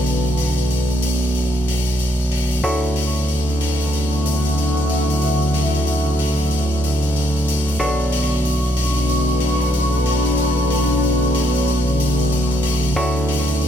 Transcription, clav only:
Already playing: D4 F#4 A4 C#5
2.64 E4 F#4 A4 C#5
7.80 D4 F#4 A4 C#5
12.96 E4 F#4 A4 C#5

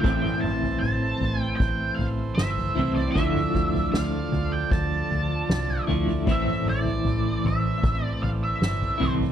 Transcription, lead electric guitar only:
0.00 G5
0.41 A5
0.80 A5
1.40 G5
1.56 G5
1.95 F5
2.35 E5
2.95 D5
3.12 E5
3.92 F5
4.52 G5
4.72 A5
6.32 E5
6.69 D5
7.47 E5
8.04 D5
8.23 F5
8.44 E5
9.02 C5

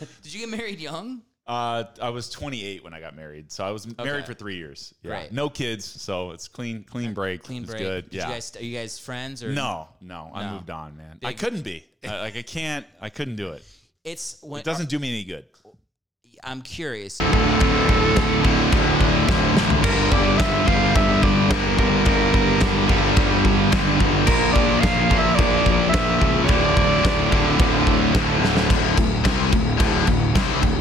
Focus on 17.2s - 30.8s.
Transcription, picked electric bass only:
Already playing: D1
17.32 D1
17.60 D1
17.89 D1
18.17 D1
18.45 D1
18.73 D1
19.28 D1
19.54 A1
19.84 G1
20.12 G1
20.39 G1
20.68 G1
20.96 G1
21.50 G1
21.78 G1
22.06 G1
22.34 G1
22.61 G1
22.89 G1
23.17 G1
23.72 G1
24.00 G1
24.28 A#1
24.55 A#1
24.83 A#1
25.10 A#1
25.39 A#1
25.93 A#1
26.21 C#2
26.49 D1
26.77 D1
27.04 D1
27.32 D1
27.59 D1
28.15 D1
28.39 D1
28.70 D1
28.97 D1
29.25 C2
29.52 D1
29.80 D1
30.07 D1
30.35 C2
30.63 D1

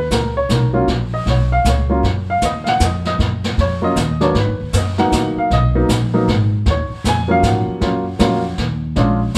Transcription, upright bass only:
0.11 C#2
0.49 B1
0.88 A#1
1.26 B1
1.65 C#2
2.03 F#2
2.42 D#2
2.80 F2
3.19 F#2
3.58 F2
3.96 D#2
4.35 G#2
4.48 F#2
4.61 D#2
4.73 F#2
5.12 D#2
5.36 muted upright bass stroke
5.50 B1
5.89 A#1
6.28 G#1
6.66 D#2
6.91 muted upright bass stroke
7.04 F2
7.43 G#2
7.67 muted upright bass stroke
7.81 F#2
8.19 F2
8.58 D#2
8.96 A#1
9.35 B1

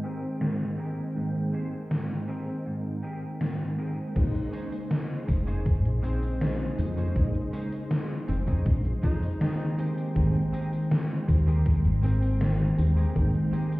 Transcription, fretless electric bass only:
4.16 A#1
5.28 F1
5.85 A#1
6.78 F2
7.16 A#1
8.28 F1
8.66 A#1
9.03 F2
10.16 G#1
11.28 D#2
11.85 G#1
12.78 D#2
13.16 G#1

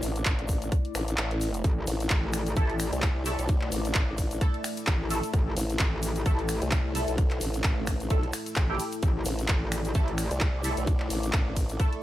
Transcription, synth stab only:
2.57 A3 E4 A4
3.26 A3 E4 A4
4.41 A3 E4 A4
5.10 A3 E4 A4
6.26 A3 E4 A4
6.95 A3 E4 A4
8.10 A3 E4 A4
8.70 A3 E4 G4
9.95 A3 E4 A4
10.64 A3 E4 A4
11.80 A3 E4 A4

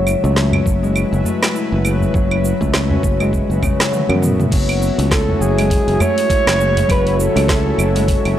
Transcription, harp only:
Already playing: C#3 F#3 G#3 A3 C#4 E4
0.24 A3
0.53 C#4
0.83 G#3
1.25 A3
1.54 E4
1.84 C#3
2.14 F#3
2.61 A3
2.90 C#4
3.20 G#3
3.63 C#3
3.79 F#3
3.92 A3
4.09 B3
4.22 B3
4.52 F#3
4.98 A3
5.28 C#4
5.58 G#3
6.00 A3
6.30 E4
6.59 C#3
6.89 F#3
7.36 A3
7.66 C#4
7.95 G#3

